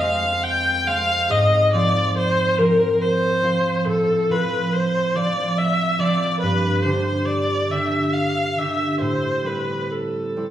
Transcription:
Already playing: harp F2
0.00 harp G#3 C4, viola F5
0.43 viola G5
0.87 harp G#3 C4, viola F5
1.29 harp G#2, viola D#5
1.73 harp F3 C4 F4, viola D5
2.17 viola C5
2.58 harp F3 C4 F4, viola A#4
3.01 viola C5
3.43 harp F3 C4 F4
3.86 harp A2, viola A4
4.30 harp F3 C4 F4, viola B4
4.73 viola C5
5.15 harp F3 C4 F4, viola D5
5.58 viola E5
5.99 harp F3 C4, viola D5
6.05 harp F4
6.40 harp G2, viola B4
6.82 harp D3 D4, viola C5
6.86 harp G4
7.26 viola D5
7.71 harp D3 D4 G4, viola E5
8.13 viola F5
8.58 harp D3 D4 G4, viola E5
9.01 harp A2, viola C5
9.44 harp G3 C4 E4, viola B4
9.91 viola A4
10.36 harp G3 C4 E4

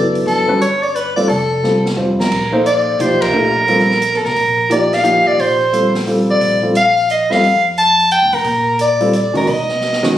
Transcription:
Already playing: upright bass F#1, grand piano F#3 B3 E4 A4, soprano saxophone D5
0.15 open hi-hat
0.26 upright bass G1, soprano saxophone A4, open hi-hat
0.48 grand piano G3 C#4 F#4 B4
0.61 soprano saxophone C#5, closed hi-hat
0.83 soprano saxophone D5, open hi-hat
0.95 soprano saxophone B4, closed hi-hat
1.16 grand piano G3 C4 F4 A4, soprano saxophone D5, open hi-hat
1.29 upright bass F1, soprano saxophone A4, open hi-hat
1.63 grand piano G3 C4 F4 A4, snare
1.86 snare
1.96 upright bass F2, grand piano G3 C4 F4 C5, floor tom
2.20 soprano saxophone A#4, snare
2.32 upright bass A#1, kick, crash
2.52 grand piano A#3 D#4 A4 C5
2.66 soprano saxophone D5, closed hi-hat
2.99 upright bass B1, grand piano F3 A#3 D#4 G4, soprano saxophone C5, closed hi-hat
3.22 soprano saxophone A#4, kick, ride
3.33 upright bass A#1, grand piano A3 D4 G4 A#4
3.68 grand piano G3 C4 F4 A4, open hi-hat
3.79 snare
3.91 snare
4.02 closed hi-hat
4.14 soprano saxophone A4, snare
4.23 upright bass B1, soprano saxophone A#4, snare
4.35 upright bass A#1, open hi-hat
4.69 grand piano F3 A#3 D#4 G4, soprano saxophone D5, closed hi-hat
4.93 soprano saxophone F5, snare, open hi-hat
5.03 grand piano F3 A#3 D#4 G4, closed hi-hat
5.26 upright bass A1, soprano saxophone D5
5.38 upright bass A#1, soprano saxophone C5, open hi-hat
5.72 grand piano G3 C4 F4 A4, closed hi-hat
5.95 snare, open hi-hat
6.07 grand piano G3 C4 F4 A4, open hi-hat
6.31 soprano saxophone D5
6.41 upright bass A#1, open hi-hat
6.62 grand piano G3 C4 F4 A4
6.75 soprano saxophone F5, closed hi-hat
6.97 open hi-hat
7.10 soprano saxophone D#5, closed hi-hat
7.30 upright bass F2, grand piano G3 C4 F4 A4, soprano saxophone F5, snare
7.42 upright bass F2, open hi-hat
7.78 soprano saxophone A5, closed hi-hat
7.99 open hi-hat
8.11 soprano saxophone G5, closed hi-hat
8.22 upright bass D2
8.33 upright bass A1, soprano saxophone A#4, open hi-hat
8.44 upright bass A#2, open hi-hat
8.79 soprano saxophone D5, closed hi-hat
9.00 grand piano G3 C4 F4 A4, open hi-hat
9.13 soprano saxophone D5, closed hi-hat
9.33 grand piano D#3 G#3 C#4 F#4, soprano saxophone A#4, open hi-hat
9.47 upright bass B2, soprano saxophone D#5, open hi-hat
9.69 snare
9.81 snare
9.93 snare
10.03 grand piano D#3 G#3 C#4 F#4, snare

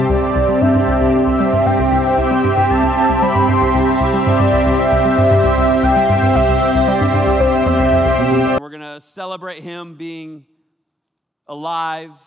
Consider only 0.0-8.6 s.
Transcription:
Already playing: analog synth pad C4 G4 D5 A5
0.09 synth arpeggio sound C2, soft synth lead D5, synth texture G5
0.36 synth arpeggio sound C2
0.44 analog synth pad C5
0.49 synth arpeggio sound G3
0.62 synth arpeggio sound G2, soft synth lead E5
0.75 synth arpeggio sound G2
0.88 synth arpeggio sound C2
1.01 synth arpeggio sound C2
1.12 analog synth pad E5, soft synth lead E5
1.27 synth arpeggio sound C2
1.40 synth arpeggio sound G3
1.53 synth arpeggio sound G2
1.66 synth arpeggio sound G2, soft synth lead G5
1.79 synth arpeggio sound C2
1.92 synth arpeggio sound C2
2.18 synth arpeggio sound C2, soft synth lead G5
2.31 synth arpeggio sound G3
2.44 synth arpeggio sound G2
2.57 synth arpeggio sound G2
2.70 synth arpeggio sound C2, soft synth lead A5
2.83 synth arpeggio sound C2
3.09 synth arpeggio sound C2
3.22 synth arpeggio sound G3, soft synth lead B5
3.36 synth arpeggio sound G2
3.49 synth arpeggio sound G2, soft synth lead C6
3.62 synth arpeggio sound C2
3.75 synth arpeggio sound C2
4.01 synth arpeggio sound C2
4.14 synth arpeggio sound G3
4.27 synth arpeggio sound G2, soft synth lead D5
4.40 synth arpeggio sound G2
4.53 synth arpeggio sound C2
4.66 synth arpeggio sound C2
4.79 soft synth lead E5
4.92 synth arpeggio sound C2
5.05 synth arpeggio sound G3
5.18 synth arpeggio sound G2
5.31 synth arpeggio sound G2, soft synth lead E5
5.44 synth arpeggio sound C2
5.57 synth arpeggio sound C2
5.83 synth arpeggio sound C2, soft synth lead G5
5.96 synth arpeggio sound G3
6.10 synth arpeggio sound G2
6.22 synth arpeggio sound G2
6.35 synth arpeggio sound C2, soft synth lead E5
6.49 synth arpeggio sound C2
6.75 synth arpeggio sound C2
6.88 synth arpeggio sound G3, soft synth lead D5
7.01 synth arpeggio sound G2
7.14 synth arpeggio sound G2
7.27 synth arpeggio sound C2
7.40 synth arpeggio sound C2, soft synth lead C5
7.66 synth arpeggio sound E2, soft synth lead E5
7.79 synth arpeggio sound C2
7.92 synth arpeggio sound F2
8.05 synth arpeggio sound C2
8.18 synth arpeggio sound B2
8.31 synth arpeggio sound B2
8.45 soft synth lead D5

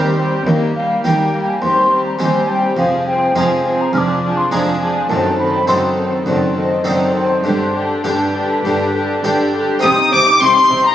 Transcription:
Already playing: harpsichord D#2 C4 G4, cello section D#2, double bass section D#2, viola section G3, violin section C4 G4, flute A#4
0.17 viola section G3, violin section C4 G4, flute C5
0.45 harpsichord D#2, double bass section D#2, cello section D#2, viola section G3, violin section A#3 G4, flute D#5
0.75 viola section G3, violin section A#3 G4, flute F5
1.03 harpsichord D#2 A#3 G4, double bass section D#2, cello section D#2, viola section G3, violin section A#3 G4, flute G5
1.33 viola section G3, violin section A#3 G4
1.48 flute G#5
1.61 harpsichord D#2, cello section D#2, double bass section D#2, viola section G3, violin section C4 G4, flute C6
1.90 viola section G3, violin section C4 G4
2.06 flute A#5
2.19 harpsichord D#2 C4 G4, double bass section D#2, cello section D#2, viola section G3, violin section C4 G4, flute G#5
2.48 viola section G3, violin section C4 G4, flute G5 A5
2.77 double bass section F1, harpsichord F2, cello section F2, viola section F3, violin section C4 G#4, flute F5
3.06 viola section F3, violin section C4 G#4, flute G5
3.35 double bass section F1, harpsichord F2 G#3 C4 F4, cello section F2, viola section F3, violin section C4 G#4, flute A#5
3.40 flute G#5
3.65 viola section F3, violin section C4 G#4
3.81 flute A#5
3.93 double bass section F1, harpsichord F2, cello section F2, viola section F3, violin section D4 G#4, flute F6
3.98 flute D6
4.23 viola section F3, violin section D4 G#4
4.37 flute C6
4.51 double bass section F1, harpsichord F2 G#3 D4 G#4, cello section F2, viola section F3, violin section D4 G#4, flute A#5
4.80 viola section F3, violin section D4 G#4, flute G#5
5.09 double bass section F#1, harpsichord F#2, cello section F#2, viola section D#3, violin section C4 A4, flute A5
5.38 viola section D#3, violin section C4 A4, flute B5
5.67 double bass section F#1, harpsichord F#2 C4 D#4 A4, cello section F#2, viola section D#3, violin section C4 A4, flute C6
5.96 viola section D#3, violin section C4 A4, flute C5
6.25 double bass section F#1, harpsichord F#2, cello section F#2, viola section D#3, violin section C4 A4, flute D5
6.55 viola section D#3, violin section C4 A4, flute D#5
6.84 double bass section F#1, harpsichord F#2 C4 D#4 A4, cello section F#2, viola section D#3, violin section C4 A4, flute D5
7.14 viola section D#3, violin section C4 A4, flute C5
7.44 double bass section G1, harpsichord G2, cello section G2, viola section D3, violin section D4 G4, flute C5
7.74 viola section D3, violin section D4 G4
8.03 double bass section G1, harpsichord G2 D4 G4, cello section G2, viola section D3, violin section D4 G4, flute B4
8.34 viola section D3, violin section D4 G4
8.64 double bass section G1, cello section G2, harpsichord G2, viola section D3, violin section D4 G4
8.94 viola section D3, violin section D4 G4
9.23 double bass section G1, harpsichord G2 D4 G4, cello section G2, viola section D3, violin section D4 G4
9.52 viola section D3, violin section D4 G4
9.79 double bass section C2, harpsichord C4 D#4 G4, violin section D#6
9.83 cello section C3, harpsichord C3, viola section C4, flute D#6, violin section D#6
9.98 viola section D#4
10.11 double bass section C2, cello section C3, harpsichord C3, viola section C4, violin section D6, flute D6
10.27 viola section D#4
10.41 double bass section C2, cello section C3, harpsichord C3, viola section C4, violin section C6, flute D6
10.46 flute C6
10.56 viola section D#4
10.70 double bass section C2, cello section C3, harpsichord C3, viola section C4
10.85 viola section D#4, violin section A#5, flute A#5

